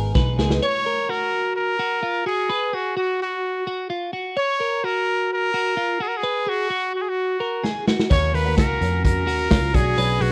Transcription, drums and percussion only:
0.15 kick, snare
0.39 snare
0.50 snare
7.64 snare
7.87 snare
7.99 snare
8.11 kick, open hi-hat
8.34 hi-hat pedal, open hi-hat
8.58 kick, snare, hi-hat pedal, open hi-hat
8.81 hi-hat pedal, open hi-hat
9.05 kick, hi-hat pedal, open hi-hat
9.28 hi-hat pedal, open hi-hat
9.51 kick, snare, hi-hat pedal, open hi-hat
9.74 kick, hi-hat pedal, open hi-hat
9.97 hi-hat pedal, open hi-hat
10.21 hi-hat pedal, open hi-hat

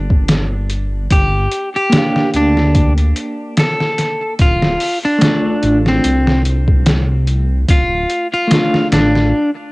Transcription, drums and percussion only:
0.10 kick
0.28 snare, closed hi-hat
0.70 closed hi-hat
1.10 kick, closed hi-hat
1.52 closed hi-hat
1.92 snare, closed hi-hat
2.16 snare
2.34 closed hi-hat
2.57 snare
2.75 kick, closed hi-hat
2.98 closed hi-hat
3.16 closed hi-hat
3.57 snare, closed hi-hat
3.80 snare
3.98 snare, closed hi-hat
4.39 kick, closed hi-hat
4.62 snare
4.80 open hi-hat
5.21 snare, closed hi-hat
5.63 closed hi-hat
5.86 snare
6.04 closed hi-hat
6.27 snare
6.45 closed hi-hat
6.68 kick
6.86 snare, closed hi-hat
7.27 closed hi-hat
7.68 kick, closed hi-hat
8.10 closed hi-hat
8.51 snare, closed hi-hat
8.74 snare
8.92 snare, closed hi-hat
9.15 snare

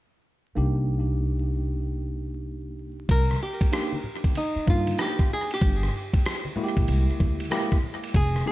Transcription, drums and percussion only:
3.09 kick, ride, shaker
3.30 cross-stick, high conga, shaker
3.41 shaker
3.61 kick, ride, shaker
3.72 cross-stick, hi-hat pedal, ride, shaker
3.92 high conga, shaker
4.04 low conga, shaker
4.24 kick, ride, shaker
4.35 ride, high conga, shaker
4.56 shaker
4.67 kick, low conga, shaker
4.87 ride, high conga, shaker
4.98 cross-stick, hi-hat pedal, ride, shaker
5.19 kick, cross-stick, shaker
5.30 low conga, shaker
5.51 ride, shaker
5.61 kick, ride, shaker
5.82 cross-stick, high conga, shaker
5.93 shaker
6.13 kick, ride, shaker
6.25 cross-stick, hi-hat pedal, ride, shaker
6.45 high conga, shaker
6.56 low conga, shaker
6.76 kick, ride, shaker
6.88 ride, high conga, shaker
7.08 shaker
7.19 kick, low conga, shaker
7.40 ride, high conga, shaker
7.51 cross-stick, hi-hat pedal, ride, shaker
7.71 kick, cross-stick, shaker
7.83 low conga, shaker
8.03 ride, shaker
8.14 kick, ride, shaker
8.35 cross-stick, high conga, shaker
8.46 shaker

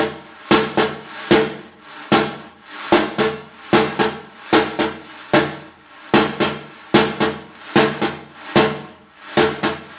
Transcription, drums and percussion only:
0.11 brush sweep
0.51 snare, hi-hat pedal
0.77 snare
0.91 brush sweep
1.31 snare, hi-hat pedal
1.72 brush sweep
2.12 snare, hi-hat pedal
2.52 brush sweep
2.92 snare, hi-hat pedal
3.18 snare
3.32 brush sweep
3.73 snare, hi-hat pedal
3.99 snare
4.13 brush sweep
4.53 snare, hi-hat pedal
4.79 snare
4.93 brush sweep
5.33 snare, hi-hat pedal
5.74 brush sweep
6.14 snare, hi-hat pedal
6.40 snare
6.54 brush sweep
6.94 snare, hi-hat pedal
7.20 snare
7.35 brush sweep
7.76 snare, hi-hat pedal
8.01 snare
8.15 brush sweep
8.56 snare, hi-hat pedal
8.96 brush sweep
9.37 snare, hi-hat pedal
9.63 snare
9.77 brush sweep

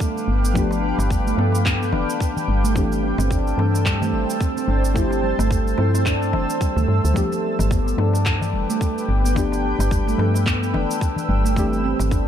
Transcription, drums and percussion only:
0.00 kick, cabasa
0.18 cabasa
0.43 darbuka ka, cabasa
0.55 kick, cabasa
0.71 darbuka tek, cabasa
0.99 darbuka ka, darbuka tek, cabasa
1.11 kick, cabasa
1.27 cabasa
1.39 darbuka tek
1.52 darbuka ka, cabasa
1.66 kick, clap, cabasa
1.83 cabasa
1.93 darbuka tek, darbuka dum
2.10 cabasa
2.20 kick, cabasa
2.37 darbuka dum, cabasa
2.65 cabasa
2.76 kick, cabasa
2.92 cabasa
3.18 darbuka ka, darbuka tek, darbuka dum, cabasa
3.31 kick, cabasa
3.47 cabasa
3.59 darbuka tek
3.74 darbuka ka, cabasa
3.86 kick, clap, cabasa
4.02 darbuka dum, cabasa
4.30 cabasa
4.41 kick, cabasa
4.57 cabasa
4.85 darbuka ka, cabasa
4.96 kick, cabasa
5.11 darbuka tek, cabasa
5.39 darbuka ka, darbuka tek, cabasa
5.51 kick, cabasa
5.67 cabasa
5.78 darbuka tek
5.95 darbuka ka, cabasa
6.06 kick, clap, cabasa
6.22 cabasa
6.33 darbuka tek, darbuka dum
6.50 cabasa
6.61 kick, cabasa
6.77 darbuka dum, cabasa
7.05 cabasa
7.16 kick, cabasa
7.32 cabasa
7.59 darbuka ka, darbuka tek, darbuka dum, cabasa
7.71 kick, cabasa
7.88 cabasa
7.98 darbuka tek
8.14 darbuka ka, cabasa
8.26 kick, clap, cabasa
8.41 darbuka dum, cabasa
8.70 cabasa
8.81 kick, cabasa
8.98 cabasa
9.24 darbuka ka, cabasa
9.36 kick, cabasa
9.52 darbuka tek, cabasa
9.79 darbuka ka, darbuka tek, cabasa
9.91 kick, cabasa
10.08 cabasa
10.19 darbuka tek
10.34 darbuka ka, cabasa
10.46 kick, clap, cabasa
10.63 cabasa
10.74 darbuka tek, darbuka dum
10.91 cabasa
11.01 kick, cabasa
11.16 darbuka dum, cabasa
11.46 cabasa
11.56 kick, cabasa
11.73 cabasa
11.99 darbuka ka, darbuka tek, darbuka dum, cabasa
12.11 kick, cabasa

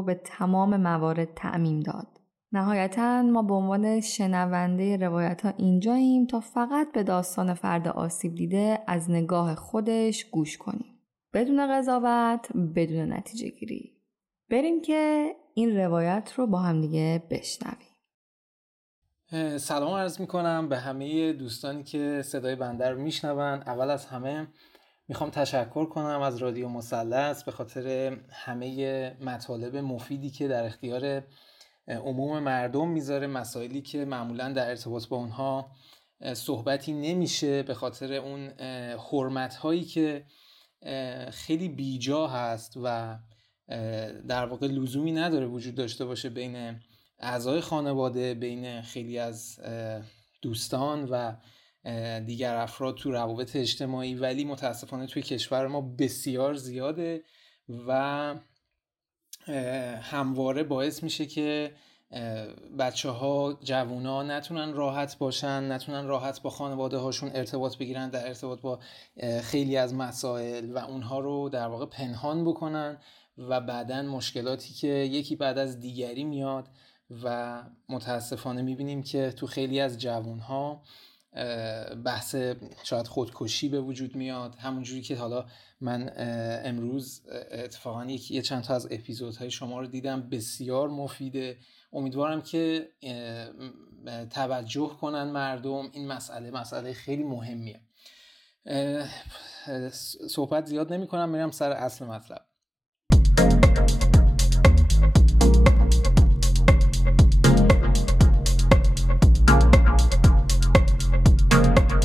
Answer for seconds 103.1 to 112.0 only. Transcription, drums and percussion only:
103.12 kick, closed hi-hat
103.25 closed hi-hat
103.37 open hi-hat
103.50 closed hi-hat
103.63 kick, cross-stick, closed hi-hat
103.76 closed hi-hat
103.88 open hi-hat
104.01 closed hi-hat
104.14 kick, closed hi-hat
104.39 open hi-hat
104.52 closed hi-hat
104.65 kick, cross-stick, closed hi-hat
104.77 closed hi-hat
104.90 open hi-hat
105.15 kick, closed hi-hat
105.28 closed hi-hat
105.41 open hi-hat
105.54 closed hi-hat
105.66 kick, cross-stick, closed hi-hat
105.92 open hi-hat
106.05 closed hi-hat
106.17 kick, closed hi-hat
106.43 open hi-hat
106.55 closed hi-hat
106.68 kick, cross-stick, closed hi-hat
106.81 closed hi-hat
106.93 open hi-hat
107.19 kick, closed hi-hat
107.32 closed hi-hat
107.44 open hi-hat
107.57 closed hi-hat
107.70 kick, cross-stick, closed hi-hat
107.95 open hi-hat
108.08 closed hi-hat
108.21 kick, closed hi-hat
108.46 open hi-hat
108.59 closed hi-hat
108.71 kick, cross-stick, closed hi-hat
108.84 closed hi-hat
108.97 open hi-hat
109.22 kick, closed hi-hat
109.35 closed hi-hat
109.48 open hi-hat
109.61 closed hi-hat
109.73 kick, cross-stick, closed hi-hat
109.99 open hi-hat
110.12 closed hi-hat
110.24 kick, closed hi-hat
110.49 open hi-hat
110.62 closed hi-hat
110.75 kick, cross-stick, closed hi-hat
110.88 closed hi-hat
111.00 open hi-hat
111.26 kick, closed hi-hat
111.39 closed hi-hat
111.51 open hi-hat
111.64 closed hi-hat
111.76 kick, cross-stick, closed hi-hat
111.89 closed hi-hat

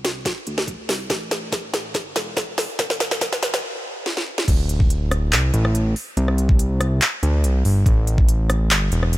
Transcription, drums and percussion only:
0.05 snare, closed hi-hat
0.25 kick, snare, closed hi-hat
0.47 closed hi-hat
0.58 snare
0.68 kick, closed hi-hat
0.89 snare, open hi-hat
1.10 kick, snare, closed hi-hat
1.31 snare, closed hi-hat
1.52 kick, snare, closed hi-hat
1.74 snare, closed hi-hat
1.94 kick, snare, closed hi-hat
2.16 snare, closed hi-hat
2.37 kick, snare, closed hi-hat
2.58 snare, open hi-hat
2.79 kick, snare, closed hi-hat
2.90 snare
3.00 snare, closed hi-hat
3.11 snare
3.21 kick, snare, closed hi-hat
3.33 snare
3.43 snare, closed hi-hat
3.54 snare
4.06 snare
4.17 snare
4.38 snare
4.48 kick, closed hi-hat, crash
4.69 closed hi-hat
4.80 kick
4.90 closed hi-hat
5.11 cross-stick, closed hi-hat
5.33 clap, closed hi-hat
5.54 closed hi-hat
5.65 cross-stick
5.75 closed hi-hat
5.96 open hi-hat
6.17 closed hi-hat
6.28 cross-stick
6.38 closed hi-hat
6.49 kick
6.59 closed hi-hat
6.81 cross-stick, closed hi-hat
7.02 clap, closed hi-hat
7.23 closed hi-hat
7.44 closed hi-hat
7.65 open hi-hat
7.86 kick, closed hi-hat
8.07 closed hi-hat
8.18 kick
8.29 closed hi-hat
8.50 cross-stick, closed hi-hat
8.71 clap, closed hi-hat
8.92 closed hi-hat
9.03 cross-stick
9.13 closed hi-hat

